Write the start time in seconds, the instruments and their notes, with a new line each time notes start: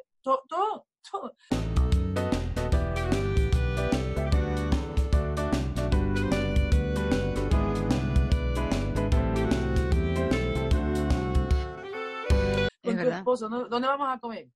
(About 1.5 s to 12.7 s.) Already playing: saxophone section A3
1.52 fingered electric bass A1, saxophone section D#4 A4, snare, closed hi-hat
1.76 fingered electric bass B1, kick, closed hi-hat
1.92 fingered electric bass F#2, kick, closed hi-hat
2.16 grand piano B3 F#4 A4 D#5, closed hi-hat
2.32 fingered electric bass E1, snare, closed hi-hat
2.56 fingered electric bass D#1, grand piano B3 F#4 A4 D#5, snare, closed hi-hat
2.72 fingered electric bass E1, grand piano E3 B3 E4 G4 D5, kick, closed hi-hat
2.96 saxophone section G4, closed hi-hat
3.05 saxophone section F#4
3.12 fingered electric bass G1, saxophone section B3 D4 G4, snare, closed hi-hat
3.37 fingered electric bass A1, kick, closed hi-hat
3.52 fingered electric bass B1, saxophone section D4 G4 B4, kick, closed hi-hat
3.77 grand piano B3 E4 G4 D5, closed hi-hat
3.92 fingered electric bass C2, saxophone section D4 A4, snare, closed hi-hat
4.16 fingered electric bass C#2, grand piano B3 E4 G4 E5, closed hi-hat
4.25 saxophone section G4
4.32 fingered electric bass D2, grand piano D3 G3 B3 D4 D5, saxophone section B3 D4 F#4, kick, closed hi-hat
4.57 closed hi-hat
4.72 fingered electric bass E2, saxophone section D4 A4, kick, snare, closed hi-hat
4.97 kick, snare, closed hi-hat
5.12 fingered electric bass D2, grand piano D3 A3 D4 F#4 D5, kick, closed hi-hat
5.37 grand piano A3 D4 F#4 D5, closed hi-hat
5.52 fingered electric bass C2, snare, closed hi-hat
5.75 fingered electric bass B1, grand piano A3 D4 F#4 D5, snare, closed hi-hat
5.91 fingered electric bass G1, grand piano G2 G3 D4 F#4 B4, tonewheel organ D3 G3 B3 F#4, kick, closed hi-hat
6.15 saxophone section B4, closed hi-hat
6.22 saxophone section C5
6.31 fingered electric bass F#1, saxophone section F#4 B4 D5, snare, closed hi-hat
6.56 kick, closed hi-hat
6.72 fingered electric bass D2, saxophone section D4 F#4 B4, kick, closed hi-hat
6.95 grand piano G3 D4 F#4 B4, closed hi-hat
7.11 fingered electric bass F#1, snare, closed hi-hat
7.34 fingered electric bass G1, grand piano G3 D4 F#4 B4, saxophone section A4, snare, closed hi-hat
7.50 fingered electric bass G#1, grand piano G#2 G#3 D4 E4 B4, tonewheel organ D3 G#3 B3 E4, saxophone section B3 D4 G#4, kick, closed hi-hat
7.75 closed hi-hat
7.82 saxophone section G#4
7.89 fingered electric bass C2, saxophone section D4 E4 B4, snare, closed hi-hat
8.16 kick, closed hi-hat
8.30 fingered electric bass B1, saxophone section B4 D5, kick, closed hi-hat
8.55 grand piano G#3 D4 E4 B4, closed hi-hat
8.71 fingered electric bass G1, snare, closed hi-hat
8.95 fingered electric bass G#1, grand piano G#3 D4 E4 B4, closed hi-hat
9.12 fingered electric bass A1, grand piano A2 G3 B3 E4 A4, tonewheel organ E3 G3 A3 B3, kick, closed hi-hat
9.17 grand piano C4, tonewheel organ C4
9.36 saxophone section G4, closed hi-hat
9.44 saxophone section C4 F#4
9.51 fingered electric bass C2, snare, closed hi-hat
9.76 kick, snare, closed hi-hat
9.92 fingered electric bass E2, saxophone section C4 E4 G4, kick, closed hi-hat
10.16 grand piano G3 C4 E4 C5, closed hi-hat
10.30 fingered electric bass B1, saxophone section C4 E4 A4, snare, closed hi-hat
10.55 fingered electric bass C2, grand piano G3 C4 E4 A4, closed hi-hat
10.71 fingered electric bass D2, grand piano D3 A3 D4 F#4 C5, tonewheel organ D3 A3 C4 F#4, saxophone section A3 C4 F#4, kick, closed hi-hat
10.95 closed hi-hat
11.10 fingered electric bass C2, kick, snare, closed hi-hat
11.35 kick, closed hi-hat
11.51 kick, crash
11.76 saxophone section F#4
11.83 saxophone section G4
11.92 saxophone section C4 F#4 A4
12.24 saxophone section D4 F#4 B4
12.30 fingered electric bass G1, grand piano G2 G3 B3 D4 F#4 B4, tonewheel organ G3 B3 D4 F#4 B4, kick, crash
12.54 saxophone section D4 F#4 B4, ride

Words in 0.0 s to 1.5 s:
Todo, todo, todo.